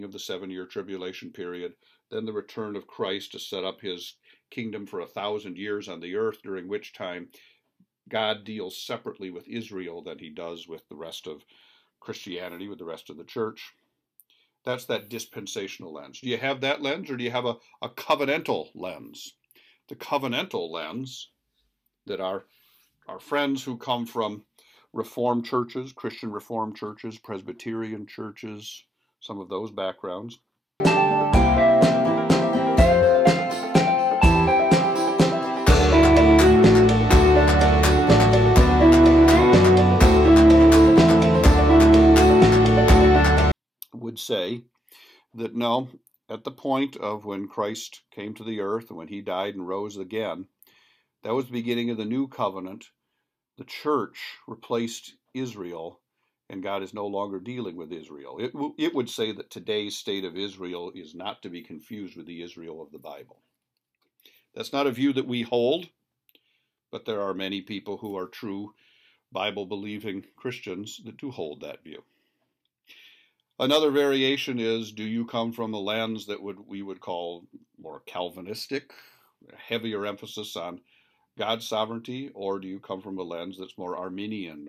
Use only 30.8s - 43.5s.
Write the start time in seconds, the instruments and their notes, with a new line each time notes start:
Already playing: steel-string acoustic guitar G2 D3 A3 D4, five-string banjo G4 A4
30.84 twelve-string acoustic guitar G3 A3 D4 G4, steel-string acoustic guitar A4, five-string banjo D5, clean electric guitar A5, snare, closed hi-hat
30.97 five-string banjo G5
31.10 steel-string acoustic guitar D4
31.21 five-string banjo A4
31.33 fingered electric bass C2, steel-string acoustic guitar C3 A#3 C4 E4, twelve-string acoustic guitar C3 G3 A#3 E4, five-string banjo E4, clean electric guitar G5, kick, closed hi-hat
31.37 twelve-string acoustic guitar G4
31.45 five-string banjo A#4
31.56 five-string banjo C5, clean electric guitar E5
31.69 five-string banjo E5
31.81 twelve-string acoustic guitar G3 A#3 E4 G4, steel-string acoustic guitar C4, five-string banjo C5, snare, closed hi-hat
31.93 five-string banjo A#4
32.05 steel-string acoustic guitar E3, twelve-string acoustic guitar A#3 E4 G4, five-string banjo E4
32.17 five-string banjo A#4
32.29 twelve-string acoustic guitar G3 A#3 E4 G4, steel-string acoustic guitar E4, five-string banjo C5, snare, closed hi-hat
32.42 five-string banjo E5
32.53 twelve-string acoustic guitar A#3 E4 G4, steel-string acoustic guitar C4
32.67 five-string banjo A#4
32.77 twelve-string acoustic guitar F2 C3 F3 A3 C4 F4, fingered electric bass F2, five-string banjo F4, clean electric guitar F5, kick, closed hi-hat, tambourine
32.91 five-string banjo A4
33.03 five-string banjo C5, tambourine
33.15 five-string banjo F5
33.25 twelve-string acoustic guitar F3 A3 C4 F4, five-string banjo C5, clean electric guitar F5, snare, closed hi-hat, tambourine
33.39 five-string banjo A4
33.50 twelve-string acoustic guitar F3 A3 C4 F4, five-string banjo F4, tambourine
33.63 five-string banjo A4
33.74 twelve-string acoustic guitar F3 A3 C4 F4, five-string banjo C5, clean electric guitar G5, snare, closed hi-hat
33.87 five-string banjo F5
33.99 tambourine
34.11 five-string banjo A4
34.22 fingered electric bass E2, twelve-string acoustic guitar E3 G3 C4 E4, five-string banjo E4, clean electric guitar A5, kick, closed hi-hat, tambourine
34.35 five-string banjo G4, tambourine
34.47 five-string banjo C5, clean electric guitar G5, tambourine
34.59 five-string banjo E5
34.71 twelve-string acoustic guitar E3 G3 C4 E4, five-string banjo C5, snare, closed hi-hat
34.83 five-string banjo G4, tambourine
34.95 five-string banjo E4, tambourine
35.07 five-string banjo G4, tambourine
35.18 twelve-string acoustic guitar E3 G3 C4 E4, five-string banjo C5, snare, closed hi-hat, tambourine
35.32 five-string banjo E5
35.42 twelve-string acoustic guitar G3 C4 E4
35.56 five-string banjo G4, tambourine
35.67 upright piano D2 D3 F#3 A3 D4 A4 D5, fingered electric bass D2, cello F#2, string section D3 D4 F#4 A4, twelve-string acoustic guitar D3 A3 D4 F#4, clean electric guitar D4, five-string banjo F#4, kick, clap, crash, tambourine
35.80 five-string banjo A4
35.92 cello G2, clean electric guitar E4, five-string banjo D5, tambourine
36.04 five-string banjo F#5, clap
36.14 cello A2, twelve-string acoustic guitar D3 A3 D4 F#4, upright piano F#3 A3 D4 A4 E5, clean electric guitar E4, five-string banjo D5, ride
36.39 cello A2, clean electric guitar F#4, five-string banjo F#4, clap, tambourine
36.52 five-string banjo A4
36.63 fingered electric bass A1, twelve-string acoustic guitar D3 A3 D4 F#4, upright piano F#3 A3 D4 A4 D5, five-string banjo D5, snare, ride
36.76 five-string banjo F#5, clap
36.89 five-string banjo D5, ride
37.01 five-string banjo A4
37.10 upright piano D2 D3 F#3 A3 D4 A4 D5, fingered electric bass D2, cello A2, twelve-string acoustic guitar D3 A3 D4 F#4, clean electric guitar F#4, five-string banjo F#4, kick, clap, ride, tambourine
37.25 five-string banjo A4
37.35 cello F#2, clean electric guitar D4, five-string banjo D5, tambourine
37.48 five-string banjo F#5, clap
37.59 twelve-string acoustic guitar D3 A3 D4 F#4, upright piano F#3 A3 D4 A4 D5, five-string banjo D5, ride
37.83 twelve-string acoustic guitar A3 D4 F#4, five-string banjo F#4, clap, tambourine
37.98 five-string banjo A4
38.07 fingered electric bass A1, twelve-string acoustic guitar D3 A3 D4 F#4, upright piano F#3 A3 D4 A4 D5, five-string banjo D5, snare, ride
38.21 five-string banjo F#5, clap
38.31 twelve-string acoustic guitar A3 D4 F#4, five-string banjo D5, ride
38.45 five-string banjo A4
38.56 upright piano D2 D3 F#3 B3 D4 B4 D5, fingered electric bass D2, cello F#2, twelve-string acoustic guitar D3 B3 D4 F#4, string section D4 B4, clean electric guitar D4, five-string banjo F#4, kick, clap, ride, tambourine
38.69 five-string banjo B4
38.80 cello B2, clean electric guitar E4, five-string banjo D5, tambourine
38.93 five-string banjo F#5, clap
39.03 twelve-string acoustic guitar D3 B3 D4 F#4, upright piano F#3 B3 D4 B4 D5, five-string banjo D5, ride
39.28 cello B2, twelve-string acoustic guitar B3 D4 F#4, five-string banjo F#4, clean electric guitar F#4, clap, tambourine
39.42 five-string banjo B4
39.52 fingered electric bass F#2, twelve-string acoustic guitar D3 B3 D4 F#4, upright piano F#3 B3 D4 B4 D5, five-string banjo D5, snare, ride
39.65 five-string banjo F#5, clap
39.77 five-string banjo D5, ride
39.91 five-string banjo B4
40.00 fingered electric bass D2, upright piano D2 D3 A3 C4 E4 C5 E5, cello A2, twelve-string acoustic guitar D3 A3 C4 E4, string section A3 C4 E4, clean electric guitar F#4, five-string banjo A4, kick, clap, ride, tambourine
40.13 five-string banjo C5, tambourine
40.25 cello A2, clean electric guitar E4, five-string banjo E5, clap, tambourine
40.37 five-string banjo A5, clap
40.48 twelve-string acoustic guitar D3 A3 C4 E4, upright piano A3 C4 E4 C5 E5, five-string banjo E5, ride
40.61 clap
40.71 twelve-string acoustic guitar A3 C4 E4, clap, tambourine
40.75 five-string banjo A4
40.85 five-string banjo C5, clap
40.96 fingered electric bass E2, twelve-string acoustic guitar D3 A3 C4 E4, upright piano A3 C4 E4 C5 E5, five-string banjo E5, snare, clap, ride
41.09 five-string banjo A5, clap
41.20 twelve-string acoustic guitar A3 C4 E4, five-string banjo E5, ride
41.33 five-string banjo C5, tambourine
41.44 upright piano D2 D3 F#3 A3 D4 A4 D5, fingered electric bass D2, cello F#2, twelve-string acoustic guitar D3 A3 D4 F#4, clean electric guitar D4, string section D4 F#4 A4, five-string banjo A4, kick, clap, ride, tambourine
41.58 five-string banjo D5
41.68 cello A2, clean electric guitar E4, five-string banjo F#5, tambourine
41.81 five-string banjo A5, clap
41.92 twelve-string acoustic guitar D3 A3 D4 F#4, upright piano F#3 A3 D4 A4 D5, five-string banjo F#5, ride
42.17 cello A2, twelve-string acoustic guitar A3 D4 F#4, clean electric guitar F#4, five-string banjo A4, clap, tambourine
42.30 five-string banjo D5
42.40 fingered electric bass A1, twelve-string acoustic guitar D3 A3 D4 F#4, upright piano F#3 A3 D4 A4 D5, five-string banjo F#5, snare, ride
42.53 five-string banjo A5, clap
42.65 twelve-string acoustic guitar A3 D4 F#4, five-string banjo F#5, ride
42.77 five-string banjo D5
42.88 upright piano D2 D3 F#3 A3 D4 A4 D5, fingered electric bass D2, cello A2, twelve-string acoustic guitar D3 A3 D4 F#4, clean electric guitar F#4, five-string banjo A4, kick, clap, ride, tambourine
43.01 five-string banjo D5
43.14 cello F#2, clean electric guitar D4, five-string banjo F#5, tambourine
43.25 five-string banjo A5, clap
43.37 twelve-string acoustic guitar D3 A3 D4 F#4, upright piano F#3 A3 D4 A4 D5, five-string banjo F#5, ride